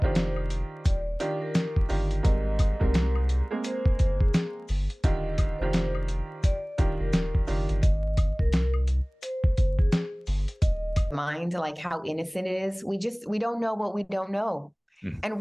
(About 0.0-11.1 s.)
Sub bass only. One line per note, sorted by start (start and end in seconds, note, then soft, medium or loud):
0.02 0.63 F1 medium
0.86 1.16 D#1 loud
1.90 2.20 G1 loud
2.25 2.74 G#1 loud
2.81 3.42 C2 loud
4.00 4.30 G1 loud
4.69 4.88 G1 loud
5.04 5.53 D#1 loud
5.60 6.21 F1 loud
6.79 6.97 D#1 loud
7.00 7.12 F1 medium
7.13 7.32 D#1 loud
7.48 7.67 F#1 loud
7.69 7.81 G1 loud
7.83 8.32 G#1 loud
8.39 9.00 C2 medium
9.58 9.88 G1 medium
10.27 10.46 G1 loud
10.62 11.11 D#1 loud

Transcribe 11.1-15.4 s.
mind like how innocent it is we just we don't know what we don't know mm. and